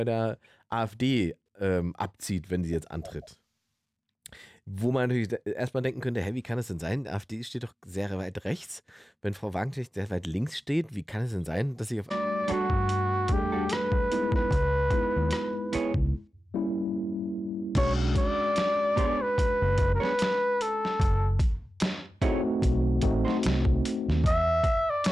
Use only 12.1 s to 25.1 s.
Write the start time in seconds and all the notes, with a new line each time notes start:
Already playing: G3 A3 D4 F#4 D5
12.48 G3 D4 F#4 A4, muted fingered electric bass stroke, closed hi-hat
12.70 G2, kick
12.89 closed hi-hat
13.28 E2 G3 A3 D4 G#4, kick, closed hi-hat
13.33 G4
13.38 A4
13.52 G3 D4 F#4 A4
13.69 B4, cross-stick, closed hi-hat
13.92 kick
14.11 G#3 B3 D#4 E4, closed hi-hat
14.32 B4, kick, cross-stick
14.51 C#2, kick, closed hi-hat
14.90 G#3 B3 D#4 E4, kick, closed hi-hat
15.16 D#2
15.31 muted hollow-body jazz guitar stroke, cross-stick, closed hi-hat
15.73 B3 E4 G#4 C#5, muted fingered electric bass stroke, closed hi-hat
15.94 C#2, kick
16.54 G3 A#3 C#4 E4
17.75 B1 G#3 C#4 D4 F#4 C#5, kick, closed hi-hat, crash
18.15 D5, kick, closed hi-hat
18.56 muted hollow-body jazz guitar stroke, snare, closed hi-hat
18.96 B3 D4 G#4 C#5, kick, closed hi-hat
19.22 B4
19.38 muted fingered electric bass stroke, kick, closed hi-hat
19.62 F#1
19.78 kick, closed hi-hat
19.95 A#4
20.00 B3 D4 G#4 B4 C#5, snare
20.19 snare, closed hi-hat
20.61 A4, closed hi-hat
20.85 snare
21.00 F#1, kick, closed hi-hat
21.39 kick, closed hi-hat
21.80 muted hollow-body jazz guitar stroke, snare, closed hi-hat
22.21 A3 C4 D#4 E4 F#4 G#4 C#5, kick, closed hi-hat
22.62 B1, kick, closed hi-hat
23.01 A1 A3 C4 D#4 F#4, kick, closed hi-hat
23.25 A3 D#4 F#4 C5, snare
23.43 C2, snare, closed hi-hat
23.65 kick
23.85 closed hi-hat
24.09 D#2, snare
24.24 E2 E5, kick, closed hi-hat
24.64 kick, closed hi-hat
24.90 D5
25.04 C#5, muted hollow-body jazz guitar stroke, snare, closed hi-hat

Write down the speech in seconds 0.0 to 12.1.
der AfD ähm, abzieht, wenn sie jetzt antritt. Wo man natürlich erstmal denken könnte, hä, wie kann es denn sein? AfD steht doch sehr weit rechts. Wenn Frau Wagenknecht sehr weit links steht, wie kann es denn sein, dass sich auf